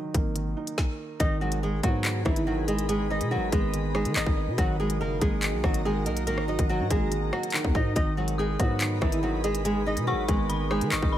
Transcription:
Already playing: D#3 F#3 A#3 D#4 D#5
0.14 G#1 A#3, kick, closed hi-hat
0.35 D#3, closed hi-hat
0.57 D#4
0.67 closed hi-hat
0.78 kick, snare
1.20 G#1 D#3 D#4 G#4 B4 D#5 B5, kick, closed hi-hat
1.41 F#3 G#3 F#4
1.52 closed hi-hat
1.62 D#3 G#3 G#4
1.83 G#2 F#3 B3 F#4, kick, closed hi-hat
2.05 D#3, clap, closed hi-hat
2.25 G#1 E3 D#4 E4, kick, cross-stick
2.36 closed hi-hat
2.47 D#3 F#3 F#4
2.68 G#3 G#4 D#5, closed hi-hat
2.79 closed hi-hat
2.89 D#3 G#3 G#4, closed hi-hat
3.10 G#3 D#4 D#5
3.21 B2, closed hi-hat
3.31 D#3 F#3 F#4
3.37 G#1
3.52 G#1 G#3 B3 G#4, kick, closed hi-hat
3.73 D#3, closed hi-hat
3.94 G#3 D#4 G#4, cross-stick
4.05 D#3, closed hi-hat
4.16 G#1 D#3 D#4 D#5, clap, closed hi-hat
4.26 G#1, kick
4.37 D#5
4.48 B2
4.58 G#1 D#3 F#3 F#4 A#4 A#5, kick, closed hi-hat
4.79 F#3 G#3 G#4
4.90 closed hi-hat
5.00 F#1 D#3 A#3 A#4
5.21 G#1 G#3 A#3 G#4, kick, closed hi-hat
5.42 D#3, clap, closed hi-hat
5.53 B1
5.64 G#1 F#3 D#4 F#4, kick, cross-stick
5.74 closed hi-hat
5.85 D#3 G#3 G#4
6.06 B1 A#3 A#4 D#5, closed hi-hat
6.17 closed hi-hat
6.27 D#3 A#3 A#4, closed hi-hat
6.32 G#1
6.38 cross-stick
6.48 F#3 D#4 D#5
6.59 G#1, kick, closed hi-hat
6.69 D#3 F#3 F#4
6.80 G#2
6.90 G#1 G#3 A#3 G#4, kick, closed hi-hat
7.11 D#3, closed hi-hat
7.33 F#3 D#4 F#4, cross-stick
7.43 closed hi-hat
7.50 D#3, clap, closed hi-hat
7.57 closed hi-hat
7.64 D#2, kick
7.75 G#2 D#4 D#5, kick
7.96 G#1 D#3 D#4 G#4 B4 D#5 B5, kick, closed hi-hat
8.17 F#3 G#3 F#4
8.28 closed hi-hat
8.38 D#3 G#3 G#4 D#6
8.59 G#2 F#3 B3 F#4, kick, closed hi-hat
8.81 D#3, clap, closed hi-hat
9.01 G#1 E3 D#4 E4, kick, cross-stick
9.12 closed hi-hat
9.23 D#3 F#3 F#4
9.44 G#3 G#4 D#5, closed hi-hat
9.55 closed hi-hat
9.65 D#3 G#3 G#4, closed hi-hat
9.86 G#3 D#4 D#5
9.97 B2, closed hi-hat
10.07 D#3 F#3 F#4 C#6
10.13 G#1
10.28 G#1 G#3 B3 G#4, kick, closed hi-hat
10.49 D#3 B5, closed hi-hat
10.70 G#3 D#4 G#4 D#6, cross-stick
10.81 D#3, closed hi-hat
10.92 G#1 D#3 D#4 D#5 C#6, clap, closed hi-hat
11.02 G#1, kick
11.12 D#5 B5

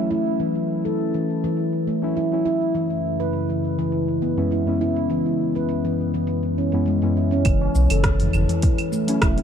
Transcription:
Already playing: F#3 A3 C#4 F#4 A4
0.00 E4
0.11 E4
0.26 open hi-hat
0.40 E3 E4, open hi-hat
0.85 A4, open hi-hat
0.98 open hi-hat
1.14 E3, open hi-hat
1.44 E3, open hi-hat
1.57 open hi-hat
1.73 open hi-hat
1.87 A3
2.02 F#3 A3 C#4 E4, open hi-hat
2.16 E4, open hi-hat
2.31 F#3 A3 C#4 E4, open hi-hat
2.45 E4
2.61 open hi-hat
2.74 F#2 C#3 E3 G#3, open hi-hat
3.20 B4, open hi-hat
3.33 open hi-hat
3.49 E3, open hi-hat
3.79 E3, open hi-hat
3.92 open hi-hat
4.08 open hi-hat
4.22 B3
4.36 F#2 G#3 B3 C#4 E4, open hi-hat
4.51 E4, open hi-hat
4.65 F#2 G#3 B3 C#4 E4, open hi-hat
4.81 E4
4.96 open hi-hat
5.10 E3 B3, open hi-hat
5.55 B4, open hi-hat
5.69 open hi-hat
5.84 E3, open hi-hat
6.14 E3, open hi-hat
6.27 open hi-hat
6.43 open hi-hat
6.58 C#4
6.72 F#2 G#3 B3 C#4 E4, open hi-hat
6.86 G#3, open hi-hat
7.02 F#2 G#3 B3 C#4 E4, open hi-hat
7.17 E4
7.31 C#4, open hi-hat
7.45 F#1 E3, kick, open hi-hat, claves, shaker
7.61 tabla na
7.75 B1, shaker
7.90 F#1 A4, open hi-hat, claves, shaker
8.04 kick, cross-stick, open hi-hat, shaker
8.20 E3, open hi-hat, tabla ge
8.33 F#1, tabla ge, claves, shaker
8.49 E3, open hi-hat, tabla tin, shaker
8.62 kick, open hi-hat, shaker
8.78 open hi-hat, claves
8.92 A3, shaker
9.07 F#3 A3 C#4 E4, open hi-hat, tabla na, shaker
9.22 E1 E4, kick, cross-stick, open hi-hat, claves, shaker
9.36 F#3 A3 C#4 E4, open hi-hat

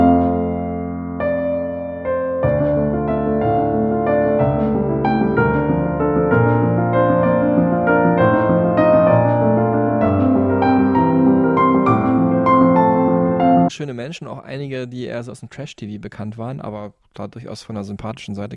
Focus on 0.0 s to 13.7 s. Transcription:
Already playing: F2 A3 C4 F4 F5
1.20 D5
2.05 C5
2.43 D2 D5
2.60 D4
2.76 A3
2.93 F4
3.08 D4 E5
3.26 A3
3.41 A2 F5
3.58 D4
3.74 A3
3.91 F4
4.07 D4 D5
4.25 A3
4.39 C#2 E5
4.58 A3
4.75 G3
4.89 E4
5.05 A3 G5
5.21 G3
5.37 D2 A#4
5.54 D4
5.69 F3
5.85 F4
6.00 D4 A4
6.16 F3
6.31 A#2 A#4
6.46 D4
6.62 F3
6.78 F4
6.93 D4 C5
7.10 F3
7.23 A#3 D5
7.42 D4
7.57 F3
7.72 F4
7.87 D4 A#4
8.05 F3
8.18 A2 C5
8.33 D#4
8.49 F3
8.64 F4
8.77 D#4 D#5
8.93 F3
9.07 A#2 D5
9.25 D4
9.41 A3
9.57 F4
9.73 D4
9.88 A3
10.01 G2 E5
10.18 C4
10.35 G3
10.50 A#4
10.62 C4 G5
10.78 G3
10.95 E3 A#5
11.12 C4
11.27 G3
11.44 A#4
11.57 C4 C6
11.74 G3
11.86 A2 D6
12.03 C4
12.18 F3
12.31 C5
12.46 C4 C6
12.61 F3
12.76 A3 A5
12.94 C4
13.08 F3
13.25 C5
13.40 C4 F5
13.57 F3

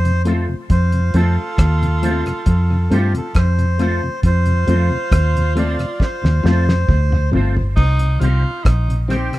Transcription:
Already playing: F2 D#4 C5
0.05 F2 C3, closed hi-hat
0.25 F3 A3 C4 F4 A4 C5, closed hi-hat
0.49 F2 C3
0.70 F2 F4 C5, kick, closed hi-hat
0.92 F2 C3, closed hi-hat
1.14 F2 F3 A3 C4 F4 A4 C5, closed hi-hat
1.58 D#2, kick, cross-stick, closed hi-hat
1.82 F2 C3, closed hi-hat
2.02 F3 A3 C4 F4 A4 C5, closed hi-hat
2.26 F2 C3, cross-stick, closed hi-hat
2.46 F2 A4, kick, closed hi-hat
2.70 F2 C3
2.90 G2 F3 A3 C4 F4 G4 A4 C5, closed hi-hat
3.14 F2 C3 C4 F4 A4, muted clean electric guitar stroke, closed hi-hat
3.35 F2 C5, kick, cross-stick, closed hi-hat
3.59 F2 C3, closed hi-hat
3.78 F3 A3 C4 F4 A4 C5, closed hi-hat
4.03 F2 C3
4.23 F2 F4 C5, kick, closed hi-hat
4.46 F2 C3, closed hi-hat
4.67 F2 F3 A3 C4 F4 A4 C5, closed hi-hat
4.90 F2 C3
5.12 D#2, kick, cross-stick, closed hi-hat
5.35 F2 C3, closed hi-hat
5.55 F3 A3 C4 F4 A4 C5 D5, closed hi-hat
5.79 F2 C3, cross-stick, closed hi-hat
6.00 C5, kick, snare
6.23 D#2 F2 C3, snare
6.43 F2 F3 A3 C4 F4 A4 C5, snare
6.67 F2 C3 C4 F4, muted clean electric guitar stroke, snare
6.89 D2, kick, mid tom
7.11 F2 C3, mid tom
7.32 G1 F3 A3 C4 F4 A4 C5, floor tom
7.55 F2 C3, floor tom
7.76 C2 D#4, kick, crash
7.99 C3, closed hi-hat
8.20 C2 D#3 G3 C4 D#4 F4 G4 C5, closed hi-hat
8.43 C3
8.64 A#1 D#4, kick, cross-stick, closed hi-hat
8.88 C3, closed hi-hat
9.08 D#3 G3 C4 D#4 G4 C5, cross-stick, closed hi-hat
9.13 G4
9.32 C3, cross-stick, closed hi-hat

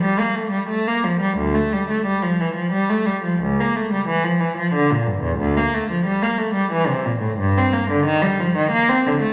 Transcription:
0.03 G3
0.19 A#3
0.36 A3
0.52 G3
0.69 A3
0.87 A#3
1.04 F3
1.21 G3
1.38 D2
1.55 A3
1.73 G3
1.90 A3
2.06 G3
2.23 F3
2.40 E3
2.55 F3
2.73 G3
2.89 A3
3.06 G3
3.24 F3
3.42 C#2
3.60 A#3
3.76 A3
3.93 G3
4.08 E3
4.24 F3
4.40 E3
4.58 F3
4.74 D3
4.91 A#2
5.06 G2
5.22 E2
5.38 D2
5.57 A#3
5.74 A3
5.90 F3
6.06 G3
6.23 A#3
6.38 A3
6.55 G3
6.72 E3
6.87 C3
7.05 A#2
7.21 A2
7.39 G2
7.58 C4
7.73 A#3
7.91 D3
8.05 D#3
8.22 G3
8.39 F3
8.57 D#3
8.72 A#3
8.89 C4
9.06 D3
9.21 A3

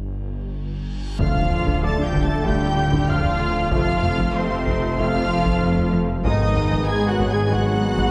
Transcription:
Already playing: G1, reverse cymbal
1.19 D1 D2 D3 F3 A3 F4 D5 F5 F6, taiko, impact
1.51 F3, taiko low-mid
1.66 D3, taiko
1.82 F3 A3 A4 A5 D6 A6
1.99 D4 G4
2.04 G3 G5 G6
2.14 D3, taiko
2.25 A3 A4 A5 A6
2.30 D4
2.44 D3 G3 A3 G4 G5 G6, taiko
2.77 D4
2.92 D3, taiko
3.08 F3 A3 F4 F5 F6, taiko low-mid
3.25 taiko low-mid
3.40 D3
3.71 F1 F2 C3 F3 A3 F4 A4 C5 F5 F6, taiko
4.03 A3, taiko low-mid
4.19 F3, taiko
4.34 C3 A3 C4 C5 C6
4.51 F4
4.66 F3, taiko
4.82 F4
4.98 C3 F3 A3 F4 F5 F6, taiko
5.29 F4
5.45 F3, taiko
5.61 C4, taiko low-mid
5.78 taiko low-mid
5.93 F3
6.24 G#1 G#2 B2 D#3 G#3 B3 D#4 G#4 B4 D#5 D#6, taiko
6.56 B3, taiko low-mid
6.71 G#3, taiko
6.87 G#3 B3 G#4 G#5 G#6
7.03 G#4
7.09 F#3 F#4 F#5 F#6
7.19 G#3, taiko
7.30 G#3 G#4 G#5 G#6
7.34 G#4
7.50 B2 F#3 G#3 F#4 F#5 F#6, taiko
7.82 G#4
7.98 G#3, taiko

